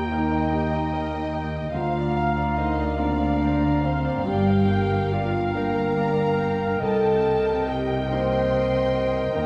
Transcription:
Already playing: D#2 D#3 A#3 D#4 G4 A#4 D#5 G5 A#5
0.11 D#4 A#4 D#5
0.31 D#5
0.52 A#3 D#4 G4 D#5 G5
0.73 D#5
0.93 A#4 G5
1.13 D#5
1.34 D#5 G5
1.54 D#5
1.73 D2 D3 F4 C5 F5 A#5
1.95 D5
2.15 C4 F5
2.36 D5
2.55 D#4 A#4 C5 D#5
2.77 D5
2.97 A#3 C4 D4 F4 C5 D5 F5 A#5
3.18 D5
3.39 C5 F5
3.61 D5
3.81 C4 C5 F5
4.04 D5
4.24 G1 G2 G4 A#4 D5 F5 G5
4.47 F5
4.68 A#3 G5
4.90 F5
5.11 F4 D5 F5
5.33 F5
5.54 A#3 D4 F4 A#4 G5 A#5
5.75 F5
5.96 D5
6.18 F5
6.39 A#4 G5
6.60 F5
6.80 C2 C3 A4 D#5 G5 A5
7.03 G5
7.23 A#3 D#5
7.45 G5
7.67 G4 D#5 G5
7.90 G5
8.10 A#3 D#4 G4 A#4 C5 D#5 C6
8.32 G5
8.52 D#5
8.74 G5
8.93 A#4 D#5
9.14 G5
9.34 D#2 D#3 A#4 D#5 G5 A#5

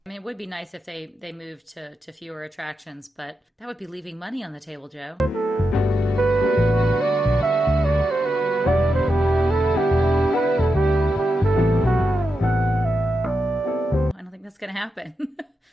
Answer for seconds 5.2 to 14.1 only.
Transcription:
Already playing: F#3 A3 B3 C4 E4
5.34 A4
5.59 F#1
5.72 G1 D3 G3 A3 B3 D4 F#4
6.18 B4
6.41 G3 A3 A#3 D4 F#4
6.49 B3
6.57 A1
7.02 D5
7.26 B1
7.41 E5, muted fingered electric bass stroke
7.67 D2
7.85 D5
8.11 C5
8.26 B4
8.64 E1 D3 F#3 B3 D4 E4 D5 F#5
8.71 G3
8.94 C5
9.07 E1 G4
9.50 A4
9.74 G3 B3 D4 E4 G4 F#5
9.91 E1
10.31 G3 B3 D4 E4 B4 F#5
10.59 E1 A4
10.74 D2 G4
11.16 G4, muted fingered electric bass stroke
11.41 G1 A4
11.56 A1 C3 G3 A3 B3 C4 E4 A4
11.83 B1 F#4
11.99 G1
12.39 A1 G3 B3 C4 E4 A4 F#5
12.85 E5
13.24 B1 D5
13.64 G3 B3 C4 E4 A4
13.91 D2 G3 B3 C4 E4 G4 C5

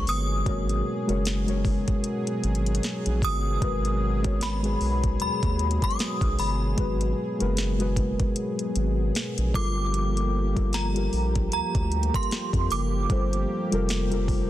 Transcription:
Already playing: B2 F#3 G#3 A#3 F#4 G#4 C#5
0.07 G1 D#6, open hi-hat
0.45 G#1 G#3 F#4 A#4 C#5, kick, closed hi-hat
0.69 closed hi-hat
1.07 F#1 G#3 F#4 A#4 C#5, closed hi-hat
1.25 snare, closed hi-hat
1.46 G#3 F#4 A#4 C#5, closed hi-hat
1.65 kick, open hi-hat
1.88 kick, closed hi-hat
2.04 closed hi-hat
2.27 closed hi-hat
2.44 G#1, closed hi-hat
2.55 closed hi-hat
2.66 closed hi-hat
2.75 closed hi-hat
2.83 snare, closed hi-hat
3.06 A#1, closed hi-hat
3.22 G1 D#6, kick, open hi-hat
3.60 G#1 G#3 F#4 A#4 B4, kick, closed hi-hat
3.85 closed hi-hat
4.22 G#3 F#4 A#4 C#5, kick, closed hi-hat
4.41 B5, snare, closed hi-hat
4.62 G#3 F#4 G#4 B4, closed hi-hat
4.81 B1, open hi-hat
5.04 kick, closed hi-hat
5.20 D#2 B5, closed hi-hat
5.43 D#2, kick, closed hi-hat
5.59 closed hi-hat
5.71 closed hi-hat
5.82 D#6, kick, closed hi-hat
5.90 closed hi-hat
5.99 snare, closed hi-hat
6.21 B1, kick, closed hi-hat
6.39 G1 B5, open hi-hat
6.76 G#1 G#3 F#4 G#4 B4, kick, closed hi-hat
7.01 closed hi-hat
7.39 F#1 G#3 F#4 A#4 B4, closed hi-hat
7.57 snare, closed hi-hat
7.78 G#3 F#4 G#4 B4, closed hi-hat
7.96 kick, closed hi-hat
8.20 kick, closed hi-hat
8.36 closed hi-hat
8.59 closed hi-hat
8.76 G#1, closed hi-hat
9.15 snare, closed hi-hat
9.38 A#1, closed hi-hat
9.53 G1 F3 G3 A#3 F4 G4 A4 A#4 D6, kick, open hi-hat
9.94 closed hi-hat
10.17 closed hi-hat
10.54 G3 F4 A4 A#4, kick, closed hi-hat
10.73 A#5, snare, closed hi-hat
10.94 G3 F4 G4 A#4, closed hi-hat
11.13 A#1, open hi-hat
11.35 kick, closed hi-hat
11.52 D2 A#5, closed hi-hat
11.75 D2, kick, closed hi-hat
11.92 closed hi-hat
12.03 closed hi-hat
12.14 C6, kick, closed hi-hat
12.23 closed hi-hat
12.31 snare, closed hi-hat
12.53 F2, kick, closed hi-hat
12.71 F#1 D6, open hi-hat
13.08 G1 G3 F4 A4 C5, kick, closed hi-hat
13.33 closed hi-hat
13.70 F1 G3 F4 A4 A#4, closed hi-hat
13.89 snare, closed hi-hat
14.10 G3 F4 A4 A#4, closed hi-hat
14.28 kick, open hi-hat

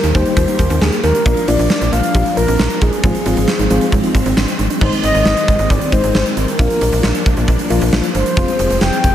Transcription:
Already playing: D#3 A#3 G4 A#4
0.03 D#2 D#4, closed hi-hat
0.15 D#2 G3 A#3 D#4 G4 C5, kick, closed hi-hat
0.26 closed hi-hat
0.37 D#2 F4, kick, closed hi-hat
0.48 D#4, closed hi-hat
0.59 D#2, kick, closed hi-hat
0.70 D#2 C4, closed hi-hat
0.81 D#2 D4 G#4, snare
0.92 closed hi-hat
1.03 D#2 D#4 A#4, closed hi-hat
1.15 D4, closed hi-hat
1.26 A#1 F3 A#3 D4 F4 A#4, kick, closed hi-hat
1.37 closed hi-hat
1.48 A#1 F3 A#3 D4 F4 D5, closed hi-hat
1.59 A#1 D4, closed hi-hat
1.70 snare
1.81 A#1 F4, closed hi-hat
1.92 A#1 F3 A#3 D4 F4 F5, closed hi-hat
2.03 closed hi-hat
2.15 A#1 G4, kick, closed hi-hat
2.26 F4, closed hi-hat
2.37 A#1 A#4, closed hi-hat
2.48 A#1 C4, closed hi-hat
2.59 A#1 D4, snare
2.70 closed hi-hat
2.81 A#1 D#4 G#4, kick, closed hi-hat
2.93 D4, closed hi-hat
3.03 G#1 F3 G#3 C4 F4, kick, closed hi-hat
3.15 closed hi-hat
3.26 G#1 F3 G#3 C4 F4, closed hi-hat
3.37 G#1 C4, closed hi-hat
3.48 snare
3.59 G#1 D#4, closed hi-hat
3.70 G#1 F3 G#3 C4 D#4 F4, closed hi-hat
3.81 closed hi-hat
3.92 G#1 F4, kick, closed hi-hat
4.04 D#4, closed hi-hat
4.15 G#1, kick, closed hi-hat
4.26 G#1 C4, closed hi-hat
4.37 G#1 D4, snare
4.48 closed hi-hat
4.59 G#1 D#4, closed hi-hat
4.70 D4, closed hi-hat
4.81 G#1 D#3 G#3 C4 D#4 C5, kick, crash
4.92 closed hi-hat
5.03 G#1 D#5, closed hi-hat
5.15 G#1, closed hi-hat
5.25 G#1, snare
5.37 closed hi-hat
5.48 G#1, kick, closed hi-hat
5.59 G#1, closed hi-hat
5.70 G#1 D5, kick, closed hi-hat
5.81 closed hi-hat
5.92 G#1 D#3 G#3 C4 D#4 C5, kick, closed hi-hat
6.04 G#1, closed hi-hat
6.15 G#1 C5, snare
6.26 closed hi-hat
6.37 G#1 A#4, closed hi-hat
6.48 closed hi-hat
6.59 A#1 F3 A#3 D4 F4, kick, closed hi-hat
6.70 closed hi-hat
6.81 A#1, closed hi-hat
6.92 A#1, closed hi-hat
7.03 A#1, snare
7.15 closed hi-hat
7.26 A#1, kick, closed hi-hat
7.37 A#1, closed hi-hat
7.48 A#1, kick, closed hi-hat
7.59 closed hi-hat
7.70 A#1 F3 A#3 D4 F4, closed hi-hat
7.81 A#1, closed hi-hat
7.92 A#1, snare
8.03 closed hi-hat
8.15 G1 C5, closed hi-hat
8.26 closed hi-hat
8.37 F1 F3 G#3 C4 F4 G#4, kick, closed hi-hat
8.48 closed hi-hat
8.59 F1, closed hi-hat
8.70 F1, closed hi-hat
8.81 F1 G5, snare
8.93 closed hi-hat
9.04 F1, kick, closed hi-hat

